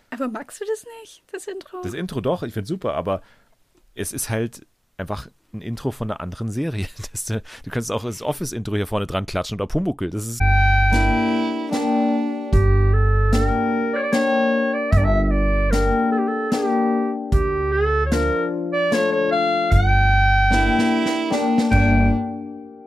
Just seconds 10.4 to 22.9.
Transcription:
Already playing: G1 G5
10.91 A#3 D4 E4 G4, snare, closed hi-hat
11.71 A#3 D4 G4, snare, closed hi-hat
12.53 G1 G4, kick, closed hi-hat
12.94 A4
13.32 A#3 D4 G4 A#4, snare, closed hi-hat
13.93 C#5 D5
14.02 D5
14.12 A#3 D4 G4 C#5, snare, closed hi-hat
14.73 D5
14.91 G1 E5, kick, closed hi-hat
14.98 D5
15.05 E5
15.24 E5
15.31 D5
15.71 A#3 D4 G4 A#4, snare, closed hi-hat
16.11 A4
16.19 G4
16.28 A4
16.52 A#3 D4 G4, snare, closed hi-hat
17.32 D2 G4, kick, closed hi-hat
17.72 A4
18.06 C#5
18.11 F3 D4 F4 A#4, snare, closed hi-hat
18.73 D5
18.91 A3 D4 F4 C#5, snare, closed hi-hat
19.12 C#5
19.32 F5
19.71 G1 G5, kick, closed hi-hat
20.50 A#3 D4 E4 G4, snare
20.79 snare
21.06 snare
21.30 A#3 D4 G4, snare
21.58 snare
21.71 G1 A#3 D4 G4 G5, kick, crash

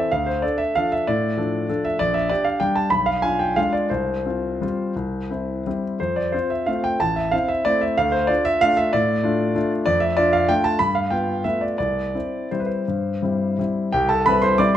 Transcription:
Already playing: E5
0.11 D2 F5
0.26 C5
0.42 D4 A4 D5
0.58 E5
0.75 F3 D4 A4 F5
0.92 E5
1.07 A2 D5
1.37 F3 D4 A4
1.69 F3 D4 A4
1.85 E5
1.99 A#1 D5
2.14 E5
2.29 D4 G4 D5
2.44 F5
2.60 G3 D4 G4 G5
2.75 A5
2.90 B1 B5
3.06 F5
3.22 D4 F4 G#5
3.39 G5
3.56 G#3 D4 F4 F5
3.73 D5
3.90 C2 C5
4.26 C4 F4
4.61 G3 C4 F4
4.96 C2
5.30 C4 E4
5.67 G3 C4 E4
6.00 F2 C5
6.16 D5
6.32 C4 F4 C5
6.50 E5
6.66 A3 C4 F4 F5
6.84 G5
7.00 A1 A5
7.16 E5
7.31 C4 E4 F5
7.48 E5
7.65 A3 C4 E4 D5
7.81 E5
7.97 D2 F5
8.12 C5
8.27 D4 F4 D5
8.45 E5
8.61 A3 D4 F4 F5
8.77 E5
8.93 A2 D5
9.23 A3 D4 F4
9.55 A3 D4 F4
9.86 F2 D5
10.00 E5
10.17 D4 F4 D5
10.33 F5
10.49 A3 D4 F4 G5
10.64 A5
10.79 G2 B5
10.95 F5
11.10 B3 F4 G5
11.44 A3 B3 F4 E5
11.61 D5
11.78 C2 D5
12.15 C4 E4
12.51 G3 C4 E4 C5
12.60 B4
12.66 C5
12.88 G2
13.22 G3 C4 E4
13.59 G3 C4 E4
13.92 C2 G4 G5
14.09 A4 A5
14.26 G3 C4 E4 B4 B5
14.42 C5 C6
14.58 G3 C4 E4 D5 D6

